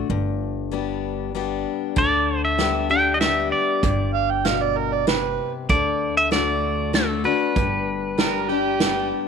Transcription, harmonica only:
4.14 F5
4.30 G5
4.46 F5
4.62 D5
4.77 A#4
4.93 D5
5.08 B4
8.19 A#4
8.50 G4

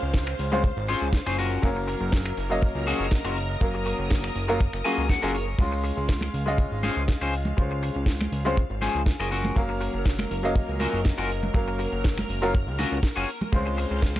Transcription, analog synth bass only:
0.03 C#2
0.39 C#2
0.77 G#1
1.02 C#2
1.27 F#1
1.63 F#1
2.01 F#1
2.37 F#1
2.75 C#2
3.00 F#1
3.25 F#1
3.61 F#1
3.99 F#1
4.35 F#1
4.73 F#1
4.98 C#2
5.23 F#1
5.59 C#2
5.97 C#2
6.34 C#2
6.72 G#1
6.97 C#2
7.21 C#2
7.58 C#2
7.96 C#2
8.32 C#2
8.70 G#1
8.95 C#2
9.20 F#1
9.56 F#1
9.94 F#1
10.31 F#1
10.69 C#2
10.93 F#1
11.18 F#1
11.54 F#1
11.92 F#1
12.29 F#1
12.67 C#2
12.92 C#2
13.17 F#1
13.53 C#2
13.91 C#2

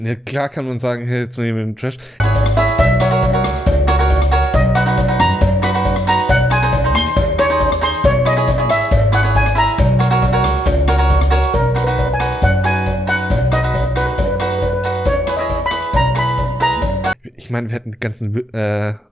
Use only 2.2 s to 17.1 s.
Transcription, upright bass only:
Already playing: G#1
2.79 B1
3.45 C#2
3.67 C#2
4.54 B1
5.20 F#2
5.41 F#2
6.29 B1
6.94 D#2
7.17 D#2
8.04 B1
8.69 G#1
8.91 G#1
9.78 B1
10.45 C#2
10.66 C#2
11.54 B1
12.42 F#2
13.30 B1
14.18 F#2
15.06 E2
15.93 B1
16.82 F#2

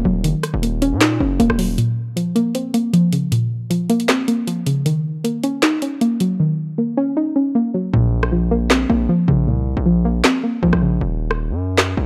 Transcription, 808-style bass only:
0.05 D#1
0.24 F#1
0.54 D#1
0.92 A#2
1.20 F#1
1.40 D#1
1.50 D#1
7.93 A#1
8.90 A#1
9.28 A#1
9.47 C2
9.77 A#1
10.63 A#1
10.73 A#1
11.01 D#1
11.50 F#2
11.97 A#1

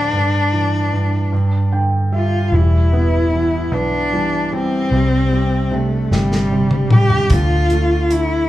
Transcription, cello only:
Already playing: D4
2.15 F4
2.54 E4
3.74 D4
4.54 C4
5.74 A3
6.15 G3
6.93 G4
7.32 F4
8.13 E4

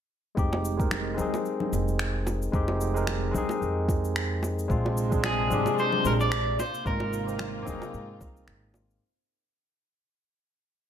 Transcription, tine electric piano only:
0.35 G#3 C4 D#4 G4
0.77 G#3 C4 D#4 A#4
1.15 G#3 C4
1.19 D#4 G#4
2.52 G#3 C4 D#4 G4
2.94 G#3 C4 D#4 A#4
3.31 G#3 C4
3.36 D#4 G#4
4.68 G#3 C4 D4 F4
5.10 G#3 C4 D4 G#4
5.47 G#3 C4
5.52 D4 G4
6.85 A#3 C4 D#4 F4
7.26 A#3 C4 D#4 A#4
7.63 A#3 C4
7.67 D#4 G#4

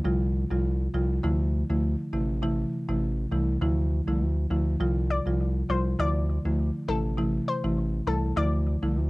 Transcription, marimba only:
0.05 C3 F3 G3 F4
0.51 C3 F3 G3 F4
0.94 C3 F3 G3 F4
1.23 D3 F3 A3 E4
1.70 D3 F3 A3 E4
2.13 C3 E3 A3 E4
2.42 C3 E3 A3 E4
2.88 C3 E3 A3 E4
3.32 C3 E3 A3 E4
3.61 D3 F3 A3 E4
4.07 D3 F3 A3 E4
4.50 D3 F3 A3 E4
4.80 C3 F3 G3 F4
5.26 C3 F3 G3 F4
5.69 C3 F3 G3 F4
5.99 D3 F3 A3 E4
6.45 D3 F3 A3 E4
6.88 C3 E3 A3 E4
7.18 C3 E3 A3 E4
7.64 C3 E3 A3 E4
8.07 C3 E3 A3 E4
8.37 D3 F3 A3 E4
8.82 D3 F3 A3 E4

